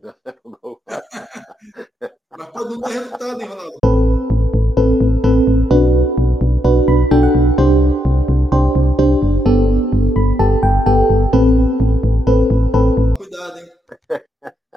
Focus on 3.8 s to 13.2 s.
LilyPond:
<<
  \new Staff \with { instrumentName = "FM electric piano" } { \time 4/4 \key a \dorian \tempo 4 = 128 << { r1 | r2 r8 b''8 g''16 fis''8. | r1 | r4. b''8 a''8 g''8 g''4 |
r1 | } \\ { <c' a' b'>4. r8 <c' a' b'>4 <c' a' b'>4 | <d' fis' b'>4. r8 <d' fis' b'>4 <d' fis' a'>4 | <d' g' c''>4. r8 <d' g' c''>4 <d' g' c''>4 | <b g' a'>4. r8 <b g' a'>4 <b g' a'>4 |
<c' a' b'>4. r8 <c' a' b'>4 <c' a' b'>4 | } >> }
  \new Staff \with { instrumentName = "FM bass" } { \clef bass \time 4/4 \key a \dorian a,,4 a,,8 a,,8 a,,8 a,,8 a,,8 a,,8 | b,,4 b,,8 b,,8 b,,8 b,,8 b,,8 b,,8 | c,4 c,8 c,8 c,8 c,8 c,8 fis,,8 | g,,4 g,,8 g,,8 g,,8 g,,8 g,,8 g,,8 |
a,,4 a,,8 a,,8 a,,8 a,,8 a,,8 a,,8 | }
>>